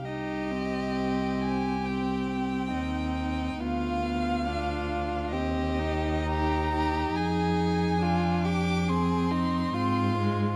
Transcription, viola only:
\new Staff \with { instrumentName = "Viola" } { \time 4/4 \key c \minor \tempo 4 = 69 ees'8 c'4. c'2 | b8 b8 d'4 c'8 ees'4.~ | ees'4 d'4 c'4 c'8 aes8 | }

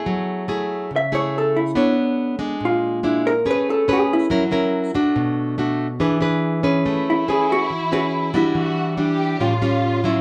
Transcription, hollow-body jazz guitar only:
\new Staff \with { instrumentName = "Hollow-body jazz guitar" } { \time 4/4 \key a \major \tempo 4 = 141 r2 e''8 cis''8 a'8 e'8~ | e'8 r4. f'4. bes'8 | b'8 a'8 gis'8 e'2~ e'8 | r1 |
r8 e'8 gis'8 fis'4 fis'4 e'8~ | e'4. r2 r8 | }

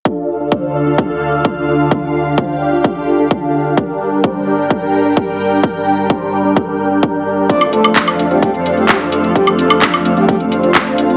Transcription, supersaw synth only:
\new Staff \with { instrumentName = "Supersaw synth" } { \time 4/4 \key d \minor \tempo 4 = 129 <d' f' a'>8. <d' f' a'>16 <d' f'>8 <d' f' d''>16 <d' f' d''>16 g'16 <d' f' a'>8 <d' f' a'>16 a'8 <d' f' a'>8 | <d' f'>8. <d' f' a'>16 <d' f' c''>8 <d' f' d''>16 <d' f' d''>16 <d' g'>16 <d' f' a'>8 <d' f' a'>16 r8 <d' f' a'>8 | <d' bes'>8. <d' g' bes'>16 <d' g' c''>8 <d' g' d''>16 <d' g' d''>16 <g' a'>16 <d' g' bes'>8 <d' g' bes'>16 <d' g' bes'>8 <d' g' bes'>8 | <g' bes'>8. <d' g' bes'>16 <d' g'>8 <d' g' d''>16 <d' g' d''>16 <d' g' a'>16 <d' g' bes'>8 <d' g' bes'>16 <d' g' bes'>8 <d' g' bes'>8 |
<a c' d' f' c''>8. <a c' d' f' c''>16 <a c' d' f' d''>8 <a c' d' f' f''>16 <a c' d' f' f''>16 <a c' d' a'>16 <a c' d' f' c''>8 <a c' d' f' c''>16 d'8 <a c' d' f' c''>8 | <a c' d' f' c''>8. <a c' d' f' c''>16 <a c' d' f' d''>8 <a c' d' f' f''>16 <a c' d' f' f''>16 c'16 <a c' d' f' c''>8 <a c' d' f' c''>16 r8 <a c' d' f' c''>8 | }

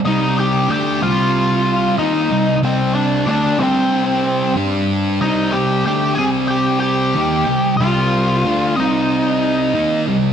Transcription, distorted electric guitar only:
\new Staff \with { instrumentName = "Distorted electric guitar" } { \clef bass \time 4/4 \key c \minor \tempo 4 = 93 <c g c'>4 <d a d'>8 <c g c'>4. <ees bes ees'>8 <c g>8 | <c g c'>4 <d a d'>8 <c g c'>4. <g d' g'>4 | <c g c'>4 <d a d'>8 <c g c'>4. <ees bes ees'>8 <c g>8 | <c g c'>4 <d a d'>8 <c g c'>4. <ees bes ees'>8 <c g>8 | }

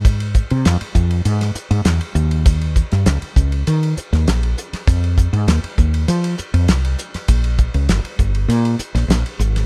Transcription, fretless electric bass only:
\new Staff \with { instrumentName = "Fretless electric bass" } { \clef bass \time 4/4 \key bes \dorian \tempo 4 = 100 aes,8. c16 f,16 r16 f,8 aes,8 r16 aes,16 e,16 r16 ees,8~ | ees,8. g,16 des,16 r16 des,8 ees8 r16 ees,16 bes,,8 r8 | f,8. aes,16 ees,16 r16 ees,8 f8 r16 f,16 c,8 r8 | bes,,8. des,16 g,,16 r16 g,,8 bes,8 r16 bes,,16 bes,,16 r16 aes,,8 | }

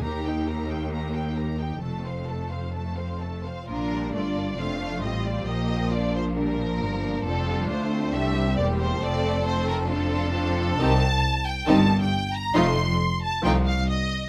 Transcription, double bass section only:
\new Staff \with { instrumentName = "Double bass section" } { \clef bass \time 4/4 \key f \mixolydian \tempo 4 = 135 ees,1 | f,,2.~ f,,8 r8 | bes,,4 g,,4 f,,4 a,,4 | bes,,2. g,,4 |
f,,4 d,4 c,4 e,,4 | f,,1 | \key c \dorian c,4 r4 g,,4 r4 | f,,4 r4 c,4 r4 | }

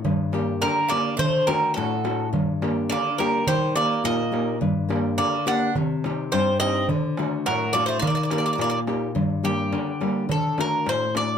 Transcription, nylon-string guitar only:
\new Staff \with { instrumentName = "Nylon-string guitar" } { \time 2/4 \tempo 4 = 105 g,8 <bes d' g'>8 d8 <bes d' g'>8 | d8 <a d' fis'>8 a,8 <a d' fis'>8 | g,8 <bes d' g'>8 d8 <bes d' g'>8 | ees8 <bes ees' g'>8 bes,8 <bes ees' g'>8 |
g,8 <bes d' g'>8 d8 <bes d' g'>8 | c8 <c' ees' g'>8 g,8 <c' ees' g'>8 | d8 <a d' fis'>8 a,8 <a d' fis'>8 | ees8 <bes ees' g'>8 bes,8 <bes ees' g'>8 |
g,8 <g bes d'>8 d8 <g bes d'>8 | d8 <a d' fis'>8 a,8 <a d' fis'>8 | }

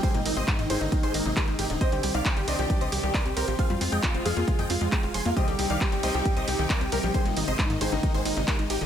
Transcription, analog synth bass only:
\new Staff \with { instrumentName = "Analog synth bass" } { \clef bass \time 4/4 \key c \minor \tempo 4 = 135 r16 aes,,16 aes,,16 aes,,16 r16 aes,16 aes,,16 aes,,16 r16 aes,,16 aes,,16 aes,,16 r16 aes,,16 aes,,16 ees,,16 | r16 c,16 c,16 c,16 r16 g,,16 c,16 c,16 r16 c,16 c,16 c,16 r16 c,16 c,16 bes,,16 | r16 f,16 f,16 f,16 r16 f,,16 f,16 f,16 r16 f,16 f,16 f,16 r16 f,,16 f,,16 f,16 | r16 c,16 c,16 c,16 r16 g,,16 c,16 c,16 r16 c,16 c,16 c,16 r16 c,16 c,16 bes,,16 |
r16 aes,,16 aes,,16 aes,,16 r16 aes,16 aes,,16 aes,,16 r16 aes,,16 aes,,16 aes,,16 r16 aes,,16 aes,,16 ees,,16 | }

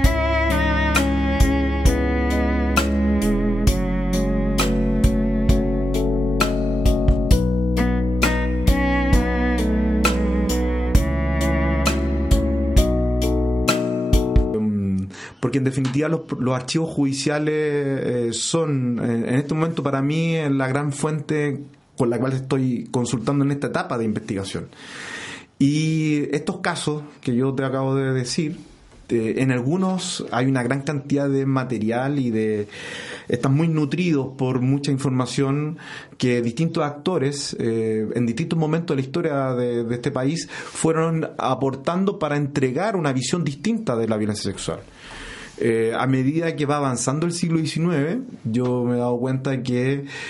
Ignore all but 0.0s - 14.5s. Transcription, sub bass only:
\new Staff \with { instrumentName = "Sub bass" } { \clef bass \time 4/4 \key b \mixolydian \tempo 4 = 66 cis,4. cis,2 e,,8 | fis,,4. fis,,2~ fis,,8 | b,,4. b,,2 b,,8 | cis,4. cis,8 b,,4 r4 | }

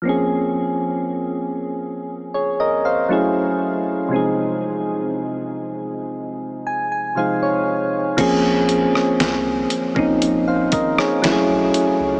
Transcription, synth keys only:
\new Staff \with { instrumentName = "Synth keys" } { \time 4/4 \key bes \minor \tempo 4 = 59 << { r2 r16 <aes' des''>16 <bes' ees''>16 <c'' f''>8 r8. | r2 r8 aes''16 aes''16 f''16 des''8. | r2 r16 <c'' f''>16 <bes' ees''>16 <aes' des''>8 r8. | } \\ { <f bes c' des' aes'>2. <ges a des' fes' aes'>4 | <c f aes c' ees' aes'>2. <c f aes ees' aes' c''>4 | <f bes c' des' aes'>4. r16 <f bes c' des' ees'>4~ <f bes c' des' ees'>16 <ges a des' fes' ges' aes'>8. r16 | } >> }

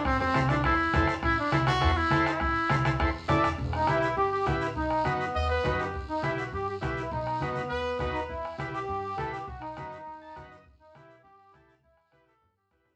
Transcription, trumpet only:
\new Staff \with { instrumentName = "Trumpet" } { \time 4/4 \key a \dorian \tempo 4 = 204 c'8 c'4 d'8 e'4. r8 | e'8 d'8 e'8 fis'4 e'4 e'8~ | e'2~ e'8 r4. | \key e \minor r1 |
r2 dis''8 b'4 g'8~ | g'16 r2. r8. | r2 b'4 b'4~ | b'16 r2. r8. |
r1 | r1 | r4 b'8 a'4 g'8 b'4 | }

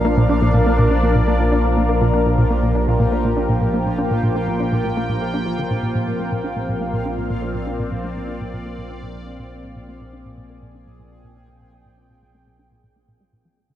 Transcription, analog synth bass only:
\new Staff \with { instrumentName = "Analog synth bass" } { \clef bass \time 4/4 \key bes \mixolydian \tempo 4 = 122 bes16 bes,16 d'16 bes,16 bes,16 bes16 bes,16 d'16 bes,16 bes,16 bes16 bes,16 d'16 bes,16 bes,16 bes16 | bes,16 d'16 bes,16 bes,16 bes16 bes,16 d'16 bes,16 bes,16 bes16 bes,16 d'16 bes,16 bes,16 bes16 bes,16 | d'16 bes,16 bes,16 bes16 bes,16 d'16 bes,16 bes,16 bes16 bes,16 bes16 d'16 f16 d16 bes,16 bes,16 | bes,16 bes,16 bes16 bes,16 d'16 bes,16 bes,16 bes16 bes,16 d'16 bes,16 bes,16 bes16 bes,16 d'16 bes,16 |
bes,16 bes16 bes,16 d'16 bes,16 bes,16 bes16 bes,16 d'16 bes,16 bes,16 bes16 bes,16 d'16 bes,16 bes,16 | bes16 bes,16 d'16 bes,16 bes,16 bes16 bes,16 d'16 bes,16 bes,16 bes16 bes,16 d'16 bes,16 bes,16 bes16 | bes,16 d'16 bes,16 bes,16 bes16 bes,16 d'16 bes,16 bes,16 bes16 bes,16 aes16 bes,16 f16 r16 d16 | }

